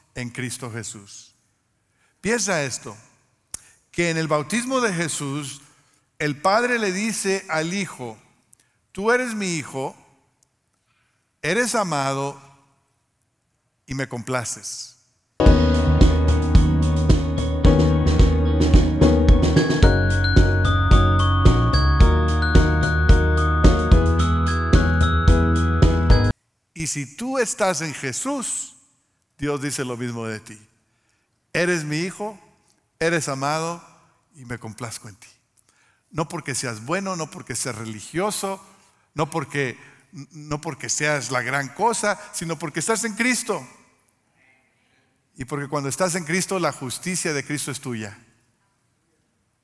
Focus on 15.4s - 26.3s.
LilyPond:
<<
  \new Staff \with { instrumentName = "Glockenspiel" } { \time 4/4 \key b \major \tempo 4 = 110 r1 | r2. r8 gis'''8 | fis'''8. fis'''8. dis'''8 dis'''8 cis'''8 cis'''8 gis'''8~ | gis'''8. fis'''8. fis'''4 dis'''4 r8 |
e'''8 gis'''8 fis'''8 e'''2 gis'''8 | }
  \new Staff \with { instrumentName = "Clean electric guitar" } { \time 4/4 \key b \major <dis fis b cis' dis' cis''>8 <b cis' dis' cis''>8 <b cis' dis' cis''>8 <b cis' dis' cis''>8 <dis fis b cis' dis' cis''>8 <b cis' dis' cis''>8 <b cis' dis' cis''>8 <b cis' dis' cis''>8 | <dis fis b cis' dis' cis''>8 <b cis' dis' cis''>8 <b cis' dis' cis''>8 <b cis' dis' cis''>8 <dis fis b cis' dis' cis''>8 <b cis' dis' cis''>8 <b cis' dis' cis''>8 <b cis' dis' cis''>8 | <fis ais cis' dis' ais'>8 <cis' dis' ais'>8 <ais cis' dis' ais'>8 <cis' dis' ais'>8 <fis ais cis' dis' ais'>8 <cis' dis' ais'>8 <ais cis' dis' ais'>8 <cis' dis' ais'>8 | <dis fis dis' fis' ais'>8 <dis' fis' ais'>8 <fis dis' fis' ais'>8 <dis' fis' ais'>8 <dis fis dis' fis' ais'>8 <dis' fis' ais'>8 <fis dis' fis' ais'>8 <b e' gis'>8 |
<e gis b e' gis'>8 <b e' gis'>8 <gis b e' gis'>8 <b e' gis'>8 <e gis b e' gis'>8 <b e' gis'>8 <gis b e' gis'>8 <gis b dis' gis'>8 | }
  \new Staff \with { instrumentName = "Tonewheel organ" } { \time 4/4 \key b \major <b dis' cis''>1~ | <b dis' cis''>1 | r1 | r1 |
r1 | }
  \new Staff \with { instrumentName = "Upright piano" } { \time 4/4 \key b \major r1 | r1 | <cis' dis' fis' ais'>4 <cis' dis' fis' ais'>4 <cis' dis' fis' cis''>4 <cis' dis' fis' cis''>4 | <ais dis' fis' ais'>4 <ais dis' fis' ais'>4 <ais dis' fis' ais'>4 <ais dis' fis' cis''>8 <b e' gis' b'>8~ |
<b e' gis' b'>8. r16 <b e' gis' cis''>4 <b e' gis' b'>4 <b e' gis' b'>8 <b dis' gis' b'>8 | }
  \new Staff \with { instrumentName = "Upright piano" } { \clef bass \time 4/4 \key b \major <dis b cis'>4. r2 r8 | <dis b cis'>8 r2 <dis b cis'>8 r4 | cis4. r2 r8 | ais,4. r2 b,8~ |
b,4 r2 r8 <gis, dis>8 | }
  \new Staff \with { instrumentName = "Fingered electric bass" } { \clef bass \time 4/4 \key b \major dis,8. dis,16 dis,4 dis,2 | dis,8. dis,16 dis,4. dis,4 r8 | fis,,4 fis,,4 fis,,4 ais,,8 cis,8 | dis,4 dis,4 dis,4. e,8~ |
e,4 e,4 e,4 e,8 gis,,8 | }
  \new DrumStaff \with { instrumentName = "Drums" } \drummode { \time 4/4 <cymc bd>8 hh8 <hh bd sn>8 <hh tomfh>16 hh16 <hh bd>8 hh16 hh16 <hh bd sn>8 <hh tomfh>8 | <bd sn>16 sn8 sn16 <bd sn>8. sn16 <bd sn>8 sn8 bd16 sn16 sn16 sn16 | <hh bd>8 hh8 <hh bd sn>8 <hh tomfh>8 <hh bd>8 hh8 <hh bd sn>8 <hh tomfh>8 | <hh bd>8 hh8 <hh bd sn>8 <hh tomfh>8 <hh bd>8 hh8 <hh bd sn>16 hh16 <hh bd tomfh>16 hh16 |
hh8 hh8 <hh bd sn>8 <hh tomfh>8 <hh bd>8 hh8 <hh bd sn>8 <hh bd tomfh>16 hh16 | }
>>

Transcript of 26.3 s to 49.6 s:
Y si tú estás en Jesús, Dios dice lo mismo de ti. Eres mi hijo, eres amado y me complazco en ti. No porque seas bueno, no porque seas religioso, no porque, no porque seas la gran cosa, sino porque estás en Cristo. Y porque cuando estás en Cristo, la justicia de Cristo es tuya.